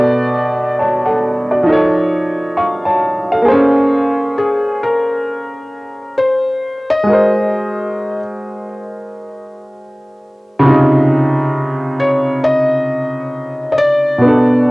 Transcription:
Already playing: B2 B3 A4 D5
0.79 C#5 A5
1.05 A4 F#5
1.51 F#4 D5
1.63 F3 D#4
1.69 A4 C#5
2.57 F5 C#6
2.85 C#5 A5
3.32 A4 F5
3.42 A#3 G#4
3.48 C#4 C5
4.38 G#4
4.83 A#4
6.18 C5
6.90 D#5
7.03 G#3 F#4
7.10 A#4 C5
10.59 C3 C#3
10.66 D#4 F4
12.00 C#5
12.44 D#5
13.72 D#5
13.78 D5
14.18 B2 B3
14.24 D4 A4

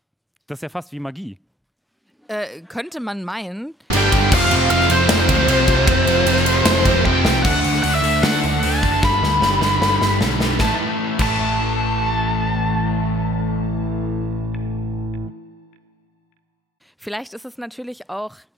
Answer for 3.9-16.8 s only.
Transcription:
Already playing: G3 D4 A4
3.92 G1 G2 D3 G3 B3 D4 G4, ride
3.97 G5
4.12 G1 G2 D3 G3, kick, ride
4.32 F1 F2 C3 F3 A3 C4 F4 G4 F5, kick, crash
4.51 F1 F2 C3 F3, ride
4.70 F1 F2 C3 F3 F4 F5, ride
4.81 snare
4.90 F1 F2 C3 F3 C4 C5, ride
5.09 F1 F2 C3 F3, snare, ride
5.27 D2 F2 C3 F3 A3 C4, kick, ride
5.46 C2 F2 C3 F3 A3, ride
5.52 C4
5.66 F2 C3 F3, kick, ride
5.86 F1 F2 C3 F3 A3, kick, ride
5.91 C4
6.06 F1 F2 C3 F3, ride
6.25 F1 F2 C3 F3, ride
6.37 snare
6.46 F2 C3 F3, ride
6.64 F1 F2 C3 F3, snare, ride
6.84 F1 F2 C3 F3 A3 C4, kick, ride
7.05 F1 F2 C3 F3 A3 C4 G5, kick
7.25 C2 F2 C3 F3, snare
7.43 D2 D3 A3 D4 F#5, kick, crash
7.64 D2, open hi-hat
7.73 snare
7.83 D2 D3 A3 D4 F#5, open hi-hat
7.95 E5
8.03 D2 D3 A3 D4, open hi-hat
8.23 D3 A3 D4 F#5, snare, open hi-hat
8.43 D2, open hi-hat
8.63 D2 D3 A3 D4 A5, open hi-hat
8.81 F#1 D3 A3 D4, kick, open hi-hat
9.01 G1 G2 D3 G3, kick, snare
9.05 B5
9.22 D2, snare
9.40 G1 G2 D3 G3, snare
9.60 G1 G2 D3 G3, snare
9.80 G1 G2 D3 G3, snare
10.01 G1, snare
10.21 B1 G2 D3 G3, snare
10.40 G2 D3 G3, snare
10.59 A1 A2 E3 A5, kick, snare
10.64 A3
11.19 A1 A2 E3 A3 A5, kick, crash

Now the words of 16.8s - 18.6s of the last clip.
vielleicht ist es natürlich auch